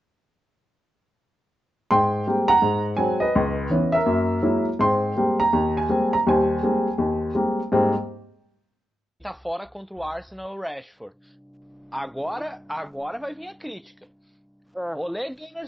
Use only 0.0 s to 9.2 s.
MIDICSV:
0, 0, Header, 1, 2, 480
1, 0, Start_track
1, 0, Key_signature, -4, "major"
1, 0, Tempo, 361446
1, 2540, Time_signature, 4, 2, 24, 8
1, 12215, End_track
2, 0, Start_track
2, 0, Title_t, "Grand piano"
2, 0, Program_c, 0, 0
2, 2531, Note_on_c, 0, 84, 90
2, 2541, Note_on_c, 0, 44, 68
2, 2548, Note_on_c, 0, 79, 65
2, 2953, Note_off_c, 0, 44, 0
2, 2981, Note_off_c, 0, 84, 0
2, 3015, Note_on_c, 0, 55, 46
2, 3018, Note_on_c, 0, 56, 44
2, 3022, Note_on_c, 0, 58, 42
2, 3028, Note_on_c, 0, 60, 52
2, 3296, Note_on_c, 0, 82, 99
2, 3313, Note_on_c, 0, 78, 71
2, 3337, Note_off_c, 0, 55, 0
2, 3339, Note_off_c, 0, 56, 0
2, 3341, Note_off_c, 0, 58, 0
2, 3344, Note_off_c, 0, 60, 0
2, 3450, Note_off_c, 0, 79, 0
2, 3480, Note_on_c, 0, 44, 64
2, 3754, Note_off_c, 0, 82, 0
2, 3902, Note_off_c, 0, 44, 0
2, 3938, Note_on_c, 0, 80, 73
2, 3951, Note_on_c, 0, 56, 42
2, 3955, Note_on_c, 0, 54, 46
2, 3965, Note_on_c, 0, 60, 56
2, 4224, Note_off_c, 0, 78, 0
2, 4239, Note_off_c, 0, 80, 0
2, 4251, Note_on_c, 0, 75, 75
2, 4276, Note_on_c, 0, 71, 54
2, 4285, Note_off_c, 0, 56, 0
2, 4288, Note_off_c, 0, 54, 0
2, 4292, Note_off_c, 0, 60, 0
2, 4455, Note_on_c, 0, 37, 70
2, 4871, Note_off_c, 0, 37, 0
2, 4913, Note_on_c, 0, 52, 50
2, 4926, Note_on_c, 0, 59, 43
2, 4931, Note_on_c, 0, 61, 50
2, 5187, Note_off_c, 0, 71, 0
2, 5210, Note_on_c, 0, 76, 85
2, 5242, Note_on_c, 0, 70, 65
2, 5247, Note_off_c, 0, 52, 0
2, 5254, Note_off_c, 0, 59, 0
2, 5256, Note_off_c, 0, 61, 0
2, 5257, Note_off_c, 0, 75, 0
2, 5393, Note_on_c, 0, 58, 64
2, 5395, Note_on_c, 0, 42, 66
2, 5820, Note_off_c, 0, 58, 0
2, 5821, Note_off_c, 0, 42, 0
2, 5870, Note_on_c, 0, 56, 45
2, 5874, Note_on_c, 0, 54, 51
2, 5881, Note_on_c, 0, 64, 58
2, 5882, Note_on_c, 0, 58, 49
2, 6135, Note_off_c, 0, 76, 0
2, 6151, Note_off_c, 0, 70, 0
2, 6207, Note_off_c, 0, 56, 0
2, 6209, Note_off_c, 0, 54, 0
2, 6212, Note_off_c, 0, 64, 0
2, 6213, Note_off_c, 0, 58, 0
2, 6366, Note_on_c, 0, 44, 67
2, 6376, Note_on_c, 0, 60, 67
2, 6383, Note_on_c, 0, 84, 80
2, 6402, Note_on_c, 0, 79, 56
2, 6788, Note_off_c, 0, 44, 0
2, 6793, Note_off_c, 0, 60, 0
2, 6863, Note_on_c, 0, 55, 48
2, 6868, Note_on_c, 0, 56, 43
2, 6872, Note_on_c, 0, 58, 45
2, 6874, Note_on_c, 0, 60, 54
2, 7114, Note_off_c, 0, 84, 0
2, 7167, Note_on_c, 0, 82, 83
2, 7185, Note_off_c, 0, 55, 0
2, 7187, Note_off_c, 0, 56, 0
2, 7189, Note_off_c, 0, 58, 0
2, 7190, Note_off_c, 0, 60, 0
2, 7302, Note_off_c, 0, 79, 0
2, 7344, Note_on_c, 0, 39, 67
2, 7663, Note_off_c, 0, 82, 0
2, 7666, Note_on_c, 0, 80, 72
2, 7759, Note_off_c, 0, 39, 0
2, 7826, Note_on_c, 0, 55, 48
2, 7829, Note_on_c, 0, 56, 45
2, 7829, Note_on_c, 0, 58, 47
2, 7836, Note_on_c, 0, 60, 57
2, 8105, Note_off_c, 0, 80, 0
2, 8143, Note_on_c, 0, 82, 77
2, 8147, Note_off_c, 0, 55, 0
2, 8148, Note_off_c, 0, 58, 0
2, 8149, Note_off_c, 0, 56, 0
2, 8152, Note_off_c, 0, 60, 0
2, 8209, Note_off_c, 0, 82, 0
2, 8324, Note_on_c, 0, 39, 72
2, 8329, Note_on_c, 0, 55, 63
2, 8344, Note_on_c, 0, 72, 55
2, 8346, Note_on_c, 0, 80, 68
2, 8730, Note_off_c, 0, 39, 0
2, 8733, Note_off_c, 0, 55, 0
2, 8805, Note_on_c, 0, 55, 51
2, 8812, Note_on_c, 0, 56, 49
2, 8813, Note_on_c, 0, 60, 54
2, 8822, Note_on_c, 0, 58, 45
2, 9117, Note_off_c, 0, 55, 0
2, 9121, Note_off_c, 0, 56, 0
2, 9121, Note_off_c, 0, 60, 0
2, 9126, Note_off_c, 0, 58, 0
2, 9273, Note_on_c, 0, 39, 62
2, 9685, Note_off_c, 0, 39, 0
2, 9714, Note_off_c, 0, 72, 0
2, 9715, Note_off_c, 0, 80, 0
2, 9758, Note_on_c, 0, 55, 46
2, 9758, Note_on_c, 0, 56, 47
2, 9768, Note_on_c, 0, 58, 45
2, 9771, Note_on_c, 0, 60, 51
2, 10074, Note_off_c, 0, 55, 0
2, 10074, Note_off_c, 0, 56, 0
2, 10079, Note_off_c, 0, 58, 0
2, 10080, Note_off_c, 0, 60, 0
2, 10251, Note_on_c, 0, 44, 66
2, 10252, Note_on_c, 0, 55, 59
2, 10260, Note_on_c, 0, 58, 58
2, 10260, Note_on_c, 0, 60, 75
2, 10512, Note_off_c, 0, 44, 0
2, 10513, Note_off_c, 0, 55, 0
2, 10516, Note_off_c, 0, 58, 0
2, 10517, Note_off_c, 0, 60, 0
2, 12215, End_track
0, 0, End_of_file